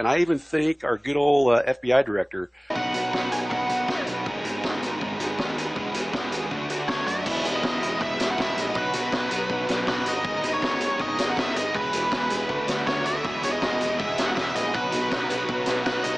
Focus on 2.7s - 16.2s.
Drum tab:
CC |--------|--------|--------|x-------|
HH |-x-x-x-x|-x-x-x-x|-x-x-x-x|-x-x-x-x|
SD |--o---o-|--o---o-|--o---o-|--o--oo-|
BD |o-o-o-o-|o-o-o-o-|o-o-o-o-|o-o-o-o-|

CC |--------|--------|--------|--------|
HH |-x-x-x-x|-x-x-x-x|-x-x-x-x|-x-x-x-x|
SD |--o--oo-|--o--oo-|--o--oo-|--o--oo-|
BD |o-o-o-o-|o-o-o-o-|o-o-o-o-|o-o-o-o-|

CC |--------|
HH |-x-x-x-x|
SD |--o--oo-|
BD |o-o-o-o-|